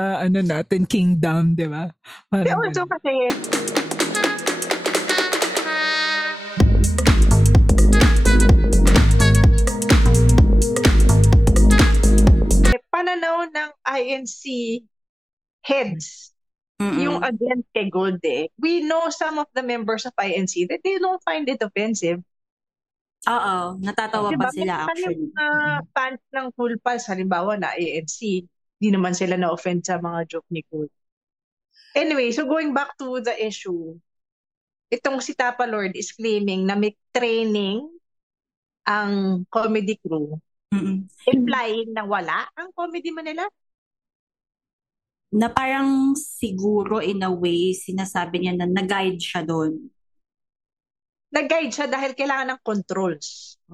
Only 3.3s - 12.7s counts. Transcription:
3.30 3.52 G#1 loud
3.30 5.62 G#3 medium
3.30 5.62 B3 medium
3.30 5.62 A#4 medium
3.30 riser medium
3.44 closed hi-hat medium
3.53 3.89 G#1 loud
3.53 snare medium
3.53 open hi-hat loud
3.68 closed hi-hat medium
3.77 kick loud
3.77 snare medium
3.91 4.23 G#1 loud
3.91 kick medium
3.91 closed hi-hat soft
4.00 snare medium
4.00 open hi-hat loud
4.15 4.21 G#4 medium
4.15 closed hi-hat medium
4.24 4.33 G#4 medium
4.24 kick loud
4.24 snare medium
4.38 closed hi-hat soft
4.47 4.84 G#1 medium
4.47 snare medium
4.47 open hi-hat loud
4.62 closed hi-hat medium
4.71 kick loud
4.71 snare medium
4.86 4.93 G#1 medium
4.86 snare medium
4.86 closed hi-hat soft
4.95 5.17 F#1 loud
4.95 snare medium
4.95 open hi-hat loud
5.09 5.28 F#4 loud
5.09 snare medium
5.09 closed hi-hat medium
5.18 5.41 G#1 medium
5.18 kick loud
5.18 snare medium
5.33 snare medium
5.33 closed hi-hat soft
5.42 snare loud
5.42 open hi-hat loud
5.57 snare medium
5.57 closed hi-hat medium
5.66 6.33 D#4 loud
6.60 6.72 G#1 loud
6.60 12.73 G#3 medium
6.60 12.73 B3 medium
6.60 12.73 A#4 medium
6.60 kick loud
6.60 sub drop medium
6.75 6.82 G#1 loud
6.84 open hi-hat loud
6.98 cross-stick medium
6.98 closed hi-hat medium
7.07 7.30 G#1 medium
7.07 kick loud
7.07 snare loud
7.22 closed hi-hat medium
7.31 7.67 G#1 loud
7.31 open hi-hat loud
7.46 closed hi-hat medium
7.55 kick loud
7.69 8.00 G#1 medium
7.69 kick medium
7.69 closed hi-hat medium
7.78 cross-stick medium
7.78 open hi-hat loud
7.93 7.99 G#4 medium
7.93 closed hi-hat medium
8.01 8.11 G#4 medium
8.01 kick loud
8.01 snare loud
8.16 closed hi-hat soft
8.25 8.61 G#1 loud
8.25 8.35 B4 medium
8.25 open hi-hat loud
8.40 8.46 B4 medium
8.40 closed hi-hat medium
8.49 kick loud
8.64 8.71 G#1 loud
8.73 8.95 F#1 loud
8.73 open hi-hat loud
8.87 cross-stick medium
8.87 snare soft
8.87 closed hi-hat medium
8.96 9.19 G#1 loud
8.96 kick loud
8.96 snare loud
9.11 closed hi-hat medium
9.20 9.56 G#1 loud
9.20 9.29 C#5 medium
9.20 open hi-hat loud
9.35 9.40 C#5 medium
9.35 closed hi-hat medium
9.44 kick loud
9.58 closed hi-hat medium
9.67 cross-stick medium
9.67 open hi-hat loud
9.82 closed hi-hat medium
9.90 kick loud
9.90 snare loud
10.06 10.37 A#1 loud
10.06 closed hi-hat soft
10.14 open hi-hat loud
10.29 closed hi-hat medium
10.38 10.50 G#1 loud
10.38 kick loud
10.53 10.60 G#1 loud
10.62 open hi-hat loud
10.76 cross-stick medium
10.76 closed hi-hat medium
10.85 11.08 G#1 loud
10.85 kick loud
10.85 snare loud
11.00 closed hi-hat medium
11.09 11.45 G#1 loud
11.09 open hi-hat loud
11.24 closed hi-hat medium
11.33 kick loud
11.47 11.78 G#1 loud
11.47 kick medium
11.47 closed hi-hat soft
11.56 cross-stick medium
11.56 open hi-hat loud
11.71 11.77 G#4 medium
11.71 closed hi-hat medium
11.79 11.89 G#4 medium
11.79 kick loud
11.79 snare loud
11.94 closed hi-hat soft
12.03 12.39 G#1 medium
12.03 open hi-hat loud
12.18 closed hi-hat medium
12.27 kick loud
12.42 12.49 G#1 loud
12.51 12.73 F#1 loud
12.51 open hi-hat loud
12.65 12.73 F#4 medium
12.65 cross-stick medium
12.65 snare soft
12.65 closed hi-hat medium

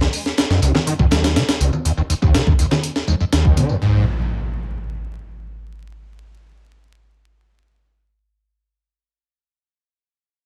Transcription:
0.01 0.07 D#2 medium
0.01 snare soft
0.01 tambourine soft
0.13 open hi-hat medium
0.13 tambourine medium
0.25 snare soft
0.25 tambourine soft
0.37 snare loud
0.37 closed hi-hat medium
0.37 tambourine soft
0.50 0.60 F#2 loud
0.50 snare soft
0.50 tambourine soft
0.62 0.72 C#2 medium
0.62 closed hi-hat medium
0.62 tambourine medium
0.74 0.79 D#3 medium
0.74 snare soft
0.74 tambourine soft
0.74 low conga medium
0.86 0.93 D#3 medium
0.86 closed hi-hat medium
0.86 tambourine soft
0.99 1.06 F2 medium
0.99 kick medium
0.99 tambourine soft
1.11 1.37 D#2 medium
1.11 snare loud
1.11 closed hi-hat medium
1.11 tambourine medium
1.11 high conga medium
1.24 snare loud
1.24 closed hi-hat medium
1.24 tambourine soft
1.35 1.43 D#3 loud
1.35 snare medium
1.35 closed hi-hat medium
1.35 tambourine soft
1.49 snare loud
1.49 closed hi-hat medium
1.60 1.71 C#2 loud
1.60 closed hi-hat medium
1.60 tambourine medium
1.73 tambourine soft
1.73 low conga medium
1.85 1.92 D#2 medium
1.85 closed hi-hat medium
1.85 tambourine soft
1.97 2.02 D#2 loud
1.97 tambourine soft
2.10 2.14 D#2 medium
2.10 closed hi-hat medium
2.10 tambourine medium
2.22 2.36 D#2 medium
2.22 kick medium
2.22 tambourine soft
2.34 2.41 D#3 loud
2.34 snare loud
2.34 closed hi-hat medium
2.34 tambourine soft
2.47 2.53 D#2 medium
2.47 kick medium
2.47 tambourine soft
2.59 2.66 D#2 medium
2.59 closed hi-hat medium
2.59 tambourine medium
2.71 snare soft
2.71 tambourine soft
2.71 low conga medium
2.83 closed hi-hat medium
2.83 tambourine soft
2.96 snare soft
2.96 tambourine soft
3.07 3.15 D#2 medium
3.07 tambourine medium
3.07 high conga medium
3.20 3.25 F2 medium
3.20 tambourine soft
3.32 3.59 D#2 loud
3.32 snare medium
3.32 closed hi-hat medium
3.32 tambourine soft
3.45 kick medium
3.45 tambourine soft
3.45 high conga medium
3.57 3.71 D#3 medium
3.57 closed hi-hat medium
3.57 tambourine medium
3.57 low conga medium
3.69 3.76 D#2 medium
3.69 tambourine soft
3.82 4.05 G#2 medium
3.82 impact medium

